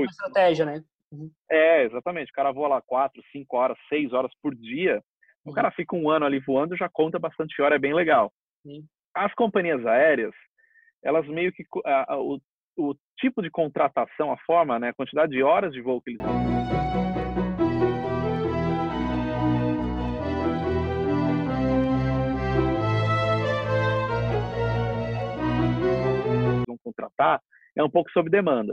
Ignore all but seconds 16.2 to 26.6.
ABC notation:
X:1
M:3/4
L:1/8
Q:1/4=138
K:Em
V:1 name="Violin section"
f4- f z | b g b g b g | b a b a b a | b g b g b g |
c' g c' g c' g | c' a c' a c' a | ^a f a f a f | b f c' a a f |]
V:2 name="Violin section"
[FB] [FB] [FB] [FB] [FB] [FB] | [Ge] [Bg] [Ge] [Bg] [Ge] [Bg] | [Af] [B^d] [Af] [Bd] [Af] [Bd] | [Ge] [Bg] [Ge] [Bg] [Ge] [Bg] |
[Ge] [cg] [Ge] [cg] [Ge] [cg] | [Ae] c [Ae] c [Ae] c | [^Ae] [^cf] [Ae] [cf] [Ae] [cf] | [F^d] [Bf] [ce] [ce] [Ad] [Bf] |]
V:3 name="Viola section"
[F,E] [F,E] [F,E] [F,E] [F,^D] [F,D] | E F G A E2 | ^D4- D z | D E F G D2 |
C4 G E | e3 d c2 | ^A ^G A2 z2 | ^D E F G A F |]
V:4 name="Cello section" clef=bass
B,,2 D, F, ^D, F, | E,,2 E,,2 E,,2 | B,,2 B,,2 B,,2 | E,,2 E,,2 E,,2 |
C,2 C,2 C,2 | A,,2 A,,2 A,,2 | ^A,,2 A,,2 A,,2 | B,,2 C,2 B,,2 |]
V:5 name="Double bass section" clef=bass
B,,,2 B,,,2 B,,,2 | E,,,2 E,,,2 E,,,2 | B,,,2 B,,,2 B,,,2 | E,,,2 E,,,2 E,,,2 |
C,,2 C,,2 C,,2 | A,,,2 A,,,2 A,,,2 | ^A,,,2 A,,,2 A,,,2 | B,,,2 C,,2 B,,,2 |]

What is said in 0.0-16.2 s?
Uma estratégia, né? Uhum. É, exatamente. O cara voa lá quatro, cinco horas, seis horas por dia o cara fica um ano ali voando, já conta bastante hora, é bem legal. As companhias aéreas, elas meio que a, a, o, o tipo de contratação, a forma, né, a quantidade de horas de voo que eles